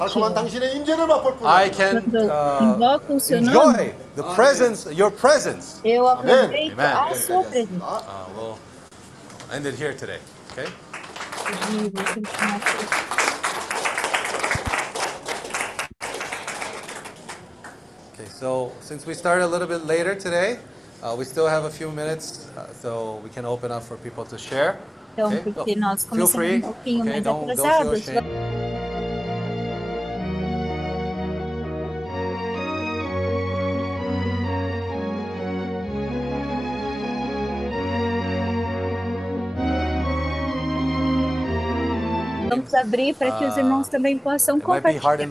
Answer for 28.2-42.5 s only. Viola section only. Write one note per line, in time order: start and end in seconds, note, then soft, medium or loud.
28.26 28.48 G#3 soft
28.26 28.48 F4 soft
28.50 28.74 A#3 soft
28.50 28.74 D4 soft
28.73 28.97 G#3 soft
28.73 28.97 F4 soft
28.97 29.22 A#3 soft
28.97 29.22 D4 soft
29.21 29.44 G#3 soft
29.21 29.44 F4 soft
29.47 29.71 A#3 soft
29.47 29.71 D4 soft
29.71 29.95 G#3 soft
29.71 29.95 F4 soft
29.95 30.19 A#3 soft
29.95 30.19 D4 soft
30.19 30.42 F#3 soft
30.19 30.42 D#4 soft
30.44 30.67 A#3 soft
30.44 30.67 F#4 soft
30.68 30.91 F#3 soft
30.68 30.91 D#4 soft
30.91 31.15 A#3 soft
30.91 31.14 F#4 soft
31.15 31.37 F#3 soft
31.15 31.37 D#4 soft
31.38 31.62 A#3 soft
31.38 31.62 F#4 soft
31.62 31.86 F#3 soft
31.62 31.86 D#4 soft
31.86 32.10 A#3 soft
31.86 32.10 F#4 soft
32.09 32.31 F#3 soft
32.09 32.31 C#4 soft
32.32 32.56 A#3 soft
32.56 32.80 F#3 soft
32.56 32.80 C#4 soft
32.80 33.04 A#3 soft
33.04 33.26 F#3 soft
33.04 33.26 C#4 soft
33.28 33.52 A#3 soft
33.51 33.75 F#3 soft
33.51 33.75 C#4 soft
33.75 33.99 A#3 soft
33.98 34.20 F#3 soft
33.98 34.20 C#4 soft
34.22 34.45 A#3 soft
34.45 34.68 F#3 soft
34.45 34.68 C#4 soft
34.68 34.92 A#3 soft
34.91 35.13 F#3 soft
34.91 35.13 C#4 soft
35.14 35.39 A#3 soft
35.38 35.62 F#3 soft
35.38 35.62 C#4 soft
35.63 35.86 A#3 soft
35.86 36.08 G#3 medium
35.86 36.08 C#4 medium
36.08 36.32 B3 soft
36.32 36.55 G#3 soft
36.32 36.56 C#4 soft
36.55 36.79 B3 soft
36.79 37.01 G#3 soft
36.79 37.01 C#4 soft
37.02 37.26 B3 soft
37.24 37.48 G#3 soft
37.24 37.48 C#4 soft
37.48 37.72 B3 soft
37.72 37.94 F#3 medium
37.72 37.94 C#4 medium
37.95 38.19 A#3 soft
38.19 38.42 F#3 soft
38.19 38.42 C#4 soft
38.42 38.65 A#3 soft
38.65 38.87 F#3 medium
38.65 38.87 C#4 soft
38.88 39.11 A#3 soft
39.11 39.34 F#3 medium
39.11 39.34 C#4 soft
39.34 39.57 A#3 soft
39.57 39.78 C4 medium
39.57 39.79 D#4 medium
39.80 40.03 C4 soft
39.80 40.03 D#4 soft
40.04 40.28 C4 soft
40.04 40.28 D#4 soft
40.29 40.52 C4 medium
40.29 40.51 D#4 soft
40.53 40.74 C4 soft
40.53 40.74 D#4 soft
40.75 40.98 C4 soft
40.75 40.98 D#4 soft
40.99 41.22 C4 medium
40.99 41.21 D#4 soft
41.23 41.46 C4 soft
41.23 41.46 D#4 soft
41.47 41.69 A#3 medium
41.47 41.69 G4 medium
41.70 41.94 C4 soft
41.70 41.94 E4 soft
41.94 42.18 A#3 soft
41.94 42.18 G4 soft
42.19 42.43 C4 medium
42.19 42.43 E4 medium
42.42 42.50 A#3 soft
42.42 42.50 G4 soft